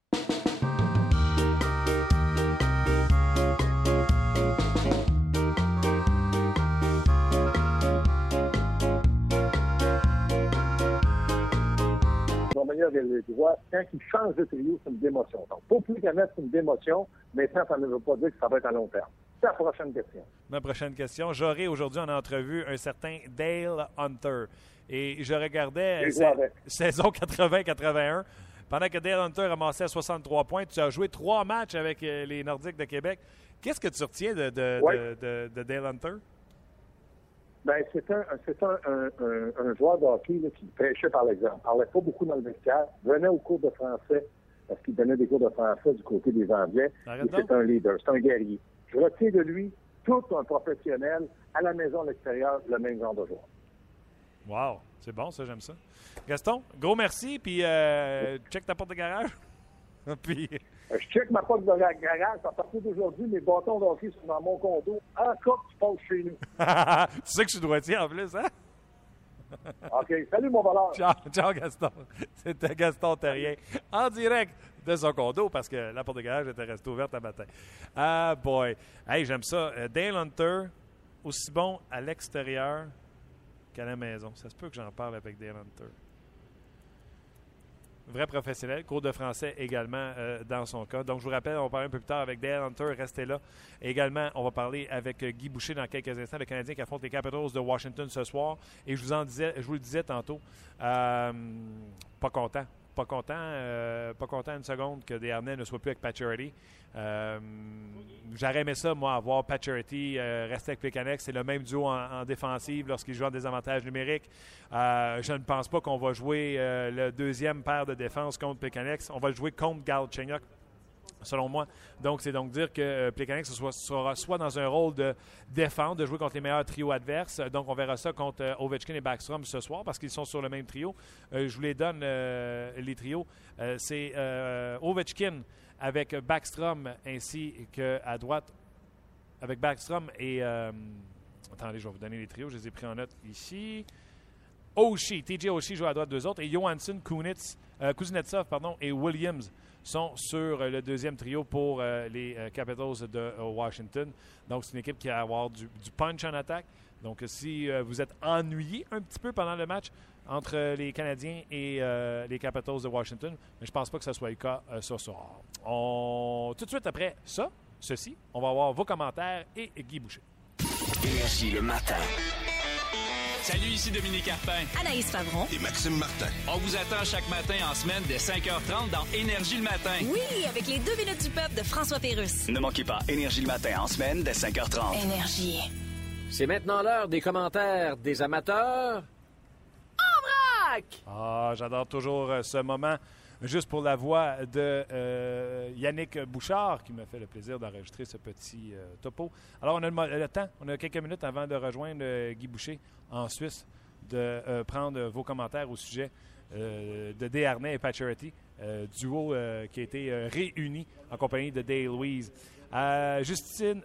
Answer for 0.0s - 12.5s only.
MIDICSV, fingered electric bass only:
0, 0, Header, 1, 2, 480
1, 0, Start_track
1, 0, Tempo, 495868
1, 1078, Time_signature, 4, 2, 24, 8
1, 12129, End_track
2, 0, Start_track
2, 0, Title_t, "Fingered electric bass"
2, 0, Program_c, 0, 33
2, 1081, Note_on_c, 0, 39, 98
2, 1559, Note_off_c, 0, 39, 0
2, 1559, Note_on_c, 0, 37, 88
2, 1967, Note_off_c, 0, 37, 0
2, 2044, Note_on_c, 0, 39, 85
2, 2450, Note_off_c, 0, 39, 0
2, 2522, Note_on_c, 0, 36, 92
2, 2734, Note_off_c, 0, 36, 0
2, 2775, Note_on_c, 0, 36, 94
2, 2967, Note_off_c, 0, 36, 0
2, 3002, Note_on_c, 0, 37, 102
2, 3408, Note_off_c, 0, 37, 0
2, 3480, Note_on_c, 0, 36, 85
2, 3887, Note_off_c, 0, 36, 0
2, 3966, Note_on_c, 0, 34, 88
2, 4371, Note_off_c, 0, 34, 0
2, 4444, Note_on_c, 0, 32, 96
2, 4849, Note_off_c, 0, 32, 0
2, 4918, Note_on_c, 0, 39, 103
2, 5326, Note_off_c, 0, 39, 0
2, 5399, Note_on_c, 0, 41, 79
2, 5807, Note_off_c, 0, 41, 0
2, 5877, Note_on_c, 0, 43, 92
2, 6285, Note_off_c, 0, 43, 0
2, 6356, Note_on_c, 0, 39, 98
2, 6765, Note_off_c, 0, 39, 0
2, 6836, Note_on_c, 0, 37, 95
2, 7244, Note_off_c, 0, 37, 0
2, 7319, Note_on_c, 0, 39, 90
2, 7797, Note_off_c, 0, 39, 0
2, 7797, Note_on_c, 0, 37, 84
2, 8205, Note_off_c, 0, 37, 0
2, 8277, Note_on_c, 0, 32, 99
2, 8685, Note_off_c, 0, 32, 0
2, 8755, Note_on_c, 0, 34, 102
2, 9164, Note_off_c, 0, 34, 0
2, 9242, Note_on_c, 0, 37, 83
2, 9648, Note_off_c, 0, 37, 0
2, 9718, Note_on_c, 0, 34, 96
2, 10207, Note_off_c, 0, 34, 0
2, 10207, Note_on_c, 0, 36, 99
2, 10611, Note_off_c, 0, 36, 0
2, 10675, Note_on_c, 0, 32, 100
2, 11084, Note_off_c, 0, 32, 0
2, 11160, Note_on_c, 0, 34, 89
2, 11566, Note_off_c, 0, 34, 0
2, 11640, Note_on_c, 0, 32, 88
2, 12046, Note_off_c, 0, 32, 0
2, 12129, End_track
0, 0, End_of_file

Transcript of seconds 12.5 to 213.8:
son meilleur ailier droit, quand il change de trio, c'est une démotion. Donc, pour Pécanex, c'est une démotion. Maintenant, ça ne veut pas dire que ça va être à long terme. Prochaine question. Ma prochaine question. J'aurai aujourd'hui en entrevue un certain Dale Hunter. Et je regardais saison 80-81. Pendant que Dale Hunter ramassait 63 points, tu as joué trois matchs avec euh, les Nordiques de Québec. Qu'est-ce que tu retiens de, de, Dale Hunter? Ben, c'est un, un, un, joueur de hockey qui prêchait par l'exemple. Il parlait pas beaucoup dans le vestiaire, venait au cours de français parce qu'il donnait des cours de français du côté des Anglais. C'est un leader, c'est un guerrier. Je retiens de lui tout un professionnel à la maison, à l'extérieur, le même genre de joueur. Wow, c'est bon, ça, j'aime ça. Gaston, gros merci, puis euh, check ta porte de garage. puis... Euh, je check ma porte de garage. À partir d'aujourd'hui, mes bâtons d'hockey sont dans mon condo. En cas que tu passes chez nous. tu sais que je suis droitier en plus, hein? OK. Salut, mon voleur. Ciao, ciao Gaston. C'était Gaston Terrien en direct de son condo parce que la porte de garage était restée ouverte à matin. Ah, boy. Hey, j'aime ça. Euh, Dale Hunter, aussi bon à l'extérieur qu'à la maison. Ça se peut que j'en parle avec Dale Hunter. Vrai professionnel, cours de français également euh, dans son cas. Donc, je vous rappelle, on va parler un peu plus tard avec Dale Hunter. Restez là. également, on va parler avec euh, Guy Boucher dans quelques instants, le Canadien qui affronte les Capitals de Washington ce soir. Et je vous en disais, je vous le disais tantôt, pas content pas content, euh, pas content une seconde que Desharnais ne soit plus avec Patcherity. Euh, J'aurais aimé ça, moi, avoir Patcherity euh, rester avec Pécanex. C'est le même duo en, défensive lorsqu'il joue en désavantage numérique. Euh, je ne pense pas qu'on va jouer le deuxième paire de défense contre Pécanex. On va le jouer contre Galchenyuk selon moi. Donc, c'est donc dire que euh, soit, sera soit dans un rôle de défendre, de jouer contre les meilleurs trios adverses. Donc, on verra ça contre euh, Ovechkin et Backstrom ce soir parce qu'ils sont sur le même trio. Euh, je vous les donne, euh, les trios. c'est Ovechkin avec Backstrom ainsi qu'à droite avec Backstrom et... attendez, je vais vous donner les trios. Je les ai pris en note ici. Oshie, TJ Oshie joue à droite deux autres et Johansson, Kunitz, Kuznetsov pardon, et Williams sont sur euh, le deuxième trio pour euh, les euh, Capitals de Washington. Donc, c'est une équipe qui va avoir du, punch en attaque. Donc, si vous êtes ennuyé un petit peu pendant le match entre les Canadiens et les Capitals de Washington, mais je pense pas que ce soit le cas ce soir. On... Tout de suite après ça, ceci, on va avoir vos commentaires et Guy Boucher. Énergie le matin. Salut, ici Dominique Carpin. Anaïs Favron. Et Maxime Martin. On vous attend chaque matin en semaine dès 5h30 dans Énergie le matin. Oui, avec les deux minutes du peuple de François Pérusse. Ne manquez pas Énergie le matin en semaine dès 5h30. Énergie. C'est maintenant l'heure des commentaires des amateurs. En vrac! Ah, j'adore toujours euh, ce moment juste pour la voix de euh, Yannick Bouchard, qui m'a fait le plaisir d'enregistrer ce petit euh, topo. Alors, on a le, temps, on a quelques minutes avant de rejoindre euh, Guy Boucher en Suisse, de prendre vos commentaires au sujet de Desharnais et Patcherity, duo qui a été réuni en compagnie de Dale Louise. Justine,